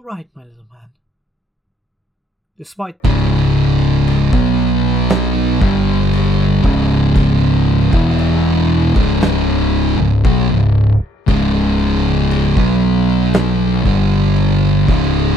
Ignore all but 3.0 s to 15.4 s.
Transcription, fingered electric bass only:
X:1
M:4/4
L:1/16
Q:1/4=58
K:C#m
V:1 name="Fingered electric bass" clef=bass
C,,,4- C,,, B,,,4- B,,, =G,,,4 C,,,2- | C,,,3 E,,,4 C,,,4 C,,, B,,, C,,,2 z | C,,,4- C,,, B,,,4- B,,, =G,,,4 C,,,2 |]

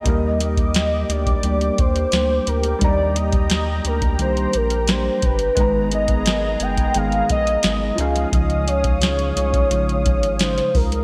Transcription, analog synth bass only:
X:1
M:4/4
L:1/8
Q:1/4=87
K:Eb
V:1 name="Analog synth bass" clef=bass
E,,3 D,, D,, E,, D,, D,, | E,,3 D,, C,, B,,,2 G,,, | A,,,3 G,,, A,,, B,,, A,,, _D,, | _D,,3 C,, B,,, A,,,2 D,, |]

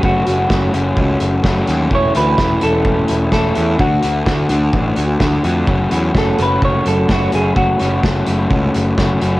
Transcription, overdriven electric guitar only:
X:1
M:4/4
L:1/8
Q:1/4=128
K:F#m
V:1 name="Overdriven electric guitar"
[F,A,CF] [A,CF] [F,A,CF] [A,CF]3 [F,A,CF] [A,CF] | [E,A,CE] [A,CE] [E,A,CE] [A,CE]3 [E,A,CE] [A,CE] | [D,A,DF] [A,DF] [D,A,DF] [A,DF]3 [D,A,DF] [A,DF] | [F,A,CF] [A,CF] [F,A,CF] [A,CF]3 [F,A,CF] [A,CF] |
[F,A,CF] [A,CF] [F,A,CF] [A,CF]3 [F,A,CF] [A,CF] |]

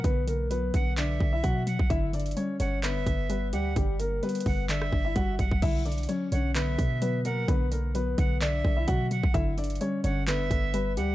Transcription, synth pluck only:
X:1
M:4/4
L:1/8
Q:1/4=129
K:Bm
V:1 name="Synth pluck" clef=bass
[D,F,] D, F, D, D, D, F, F, | D, D, G, D, D, D, G, G, | D, D, G, D, D, D, G, G, | D, D, F, D, D, D, F, F, |
D, D, F, D, D, D, F, F, | D, D, G, D, D, D, G, G, |]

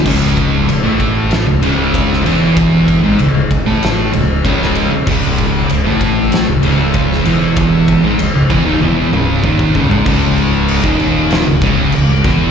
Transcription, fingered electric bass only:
X:1
M:4/4
L:1/16
Q:1/4=96
K:C#m
V:1 name="Fingered electric bass" clef=bass
C,,,4 C,,, A,,,4 C,,, C,,,4 E,,,2- | E,,,3 G,,, C,,, C,,,2 A,,,3 C,,,2 C,,,3 z | C,,,4 C,,, A,,,4 C,,, C,,,4 E,,,2- | E,,,3 G,,, C,,, C,,, E,,, D,,, E,,,2 C,,,2 D,,,2 C,,, G,,, |
C,,,4- C,,, D,,,4 C,,, C,,,2 C,,, C,,, E,,,2 |]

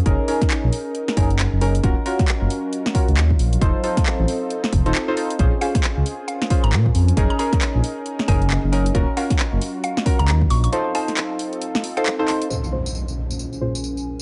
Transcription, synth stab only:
X:1
M:4/4
L:1/16
Q:"Swing 16ths" 1/4=135
K:Bbm
V:1 name="Synth stab"
[DEAB]2 [DEAB]8 [DEAB] z3 [DEAB] z | [DFGB] z [DFGB] z6 z [DFGB] z4 z | [EF=Ac]2 [EFAc]8 z [EFAc] z [EFAc] [EFAc] z | [DFAc] z [DFAc] z6 z [DFAc] z4 z |
[DEAB]2 [DEAB]8 [DEAB] z3 [DEAB] z | [DFGB] z [DFGB] z6 z [DFGB] z4 z | [EF=Ac]2 [EFAc]8 z [EFAc] z [EFAc] [EFAc] z | [B,,DFAc] z [B,,DFAc] z6 z [B,,DFAc] z4 z |]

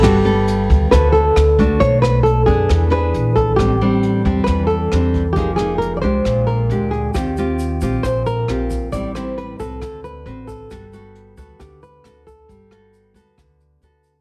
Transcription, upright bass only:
X:1
M:4/4
L:1/8
Q:1/4=135
K:G
V:1 name="Upright bass" clef=bass
G,,,3 D,, D,,2 D,,2 | B,,,3 F,, E,,2 _B,,,2 | A,,,3 E,, E,,2 E,,2 | =F,,,3 C,, _B,,,2 D,,2 |
_E,,3 _B,,, B,,,2 B,,,2 | A,,,3 C,, D,,2 A,,,2 | G,,,3 D,, D,,2 D,,2 | G,,,3 D,, D,,2 D,,2 |]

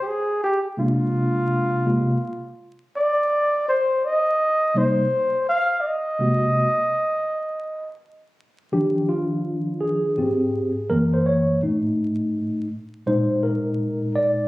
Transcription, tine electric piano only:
X:1
M:4/4
L:1/16
Q:"Swing 16ths" 1/4=83
K:Eb
V:1 name="Tine electric piano"
z4 [C,A,B,D]6 [C,A,B,F]2 z4 | z8 z2 [C,G,B,E]2 z4 | z2 [C,A,B,_G]2 z12 | G2 F4 A6 B c _d2 |
z8 c2 B4 d2 |]
V:2 name="Tine electric piano" clef=bass
z16 | z16 | z16 | [E,F,D]8 [A,,CG]2 z2 [_G,,_F,B,]4 |
[=A,,=A,E]6 z2 [B,,_A,E]8 |]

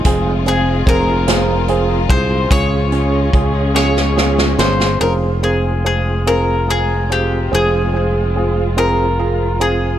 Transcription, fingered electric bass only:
X:1
M:6/8
L:1/8
Q:3/8=48
K:Fm
V:1 name="Fingered electric bass" clef=bass
F,,,2 F,,,3 C,, | D,,2 D,,3 G,,, | F,,,6 | F,,,6 |]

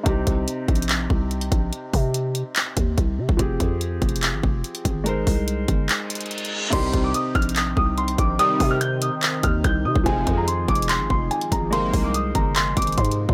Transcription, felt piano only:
X:1
M:4/4
L:1/8
Q:1/4=144
K:Cm
V:1 name="Felt piano"
[C,CEG]8- | [C,CEG]8 | [F,CGA]8 | [A,EBc]8 |
[C,CEG]8- | [C,CEG]8 | [F,CFA]8 | [A,EBc]8 |]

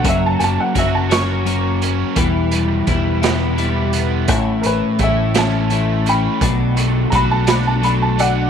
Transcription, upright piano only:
X:1
M:6/8
L:1/16
Q:3/8=57
K:Edor
V:1 name="Upright piano"
e a [^ga] f e a c'6- | c'6 z6 | z2 [_B=B]2 e2 a4 [gb]2- | [gb]2 z2 [_b=b] a b a b a [df]2 |]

